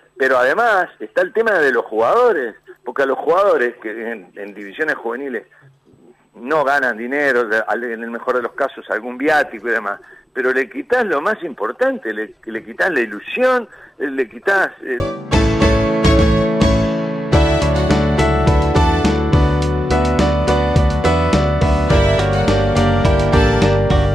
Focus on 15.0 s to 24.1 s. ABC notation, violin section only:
X:1
M:4/4
L:1/16
Q:1/4=105
K:D
V:1 name="Violin section"
z2 [Aa]2 [Aa]2 z [cc'] [cc']2 z [cc']2 z3 | [Ee]3 [Ff]3 z2 [Ee]2 [Aa]2 z4 | z16 | [Ee]3 [Ff]3 z2 [Gg]2 [Aa]2 z4 |]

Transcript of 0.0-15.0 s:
Pero además está el tema de los jugadores, porque a los jugadores que en, en divisiones juveniles no ganan dinero, en el mejor de los casos algún viático y demás, pero le quitas lo más importante, le, le quitas la ilusión, eh, le quitas eh,